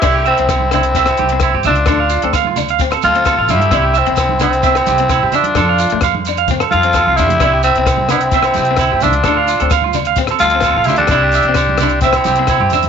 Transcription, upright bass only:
X:1
M:4/4
L:1/16
Q:1/4=130
K:C
V:1 name="Upright bass" clef=bass
C,,3 C,,6- C,, C,,3 G,, _D,,2 | D,,3 D,,6- D,, D,,3 A,,, G,,2 | C,,3 C,,6- C,, C,,3 G,, E,,2 | F,,3 F,,6- F,, F,,3 C,, F,,2 |
C,,3 C,,6- C,, C,,3 G,, _D,,2 | D,,3 D,,6- D,, D,,3 A,,, D,,2 | C,,3 C,,6- C,, C,,3 G,, E,,2 |]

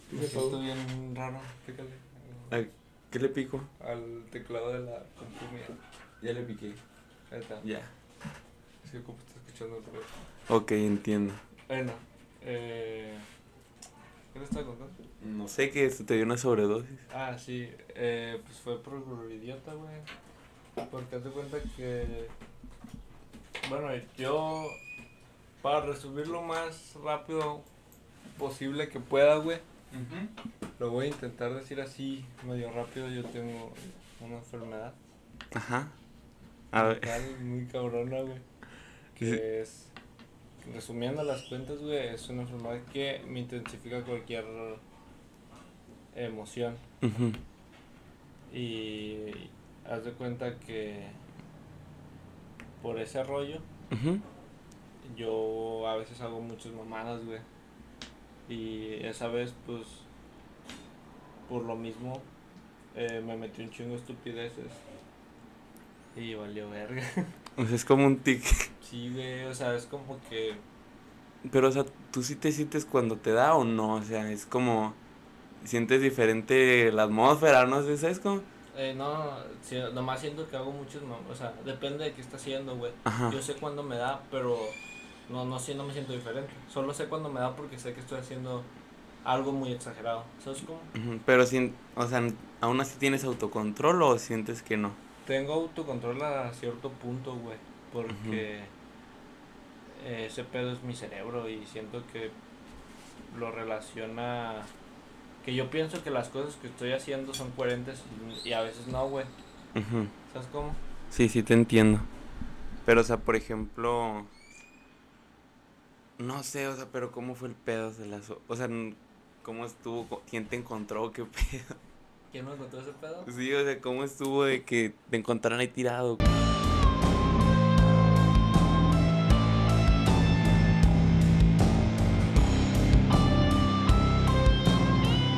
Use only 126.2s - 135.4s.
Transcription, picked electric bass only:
X:1
M:4/4
L:1/8
Q:1/4=79
K:Ador
V:1 name="Picked electric bass" clef=bass
A,,, E,,, C,,,2 A,,,2 E,,,2 | A,,,2 C,,, G,,, C,,,2 E,,, F,,, | C,,, G,,, E,,,2 C,,,2 ^A,,,2 |]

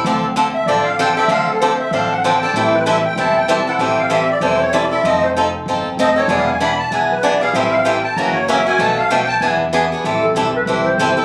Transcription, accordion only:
X:1
M:4/4
L:1/8
Q:"Swing" 1/4=192
K:Am
V:1 name="Accordion"
z3 e d f g e | f A c e f ^f g a | g B e g a g a ^f | g f e d c ^c d e |
_e c z4 e ^c | (3d f ^g b a g B d f | e f g a ^a ^c e ^g | a f g a ^g z3 |
z8 |]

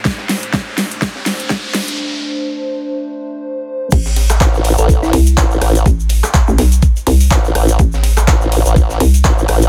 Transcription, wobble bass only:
X:1
M:4/4
L:1/16
Q:"Swing 16ths" 1/4=124
K:Am
V:1 name="Wobble bass" clef=bass
z16 | z16 | z4 A,,,3 A,,,3 z2 A,,,2 A,,,2 | z12 A,,,2 A,,,2 |
z4 A,,,3 A,,,3 z2 A,,,2 A,,,2 |]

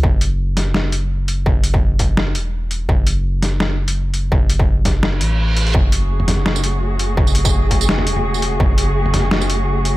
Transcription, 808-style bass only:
X:1
M:4/4
L:1/8
Q:"Swing 16ths" 1/4=168
K:F#m
V:1 name="808-style bass" clef=bass
F,,,8 | F,,,4- F,,, E,,,3 | F,,,8 | F,,,4- F,,, A,,,3 |
F,,,8 | F,,,4- F,,, E,,,3 | F,,,8 |]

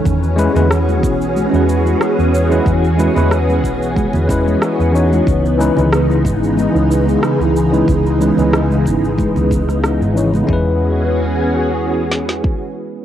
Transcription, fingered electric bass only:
X:1
M:4/4
L:1/16
Q:"Swing 16ths" 1/4=92
K:E
V:1 name="Fingered electric bass" clef=bass
E,,2 z E,,3 B,,,2 z E,,2 z2 E,,2 z | E,,2 z E,,3 B,,,2 z E,,2 z2 E,,2 z | C,,2 z C,,3 G,,,2 z C,,2 z2 C,,2 z | C,,2 z C,,3 G,,,2 z C,,4 G,,,2 z |
E,,12 z4 |]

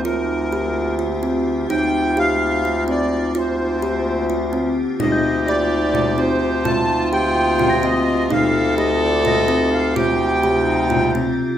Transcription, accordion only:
X:1
M:7/8
L:1/8
Q:1/4=127
K:Fmix
V:1 name="Accordion"
B4 z3 | g2 f3 d2 | c4 z3 | e2 d3 c2 |
a2 g3 e2 | f2 e d e2 f | g4- g z2 |]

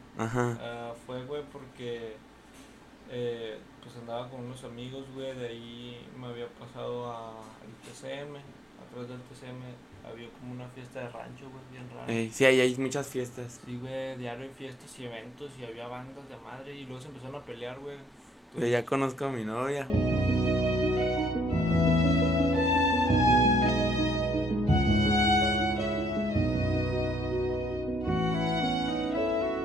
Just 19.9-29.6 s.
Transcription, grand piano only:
X:1
M:3/4
L:1/8
Q:1/4=112
K:Alyd
V:1 name="Grand piano"
(3B,,, F,, B, (3D d D (3d D B, | (3A,,, E,, B, (3C B C (3B C B, | (3B,,, B,, G, (3D d D (3d D G, | (3C,, G,, G, (3E c E (3c E G, |
(3B,,, F,, B, (3F d F (3d F B, | A,,,2 B,2 [Ac]2 |]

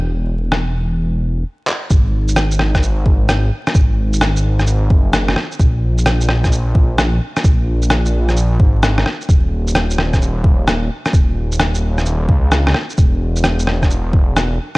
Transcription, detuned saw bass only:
X:1
M:4/4
L:1/8
Q:"Swing 16ths" 1/4=130
K:C#dor
V:1 name="Detuned saw bass" clef=bass
E,,,6 z2 | G,,,6- G,,, z | G,,,4- G,,, F,,,2 z | A,,,6- A,,, z |
A,,,4- A,,, G,,,2 z | D,,,6- D,,, z | D,,,4- D,,, C,,2 z | E,,,6- E,,, z |]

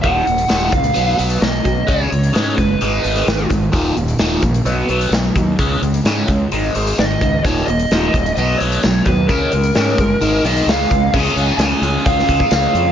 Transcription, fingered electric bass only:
X:1
M:4/4
L:1/8
Q:1/4=130
K:Dbmix
V:1 name="Fingered electric bass" clef=bass
E,,, E,,, E,,, D,, =B,,, B,,, B,,, B,,, | D,, D,, A,, G,,, A,,, A,,, A,,, A,,, | E,,, E,,, E,,, B,,, =B,,, B,,, B,,, ^D,, | D,, D,, A,, D,, A,,, A,,, A,,, D,, |
E,,, E,,, E,,, E,,, =B,,, B,,, B,,, ^D,, | D,, D,, A,, =G,,, A,,, C,, D,, D,, | D,, D,, D,, D,, D,, D,, D,, F,, |]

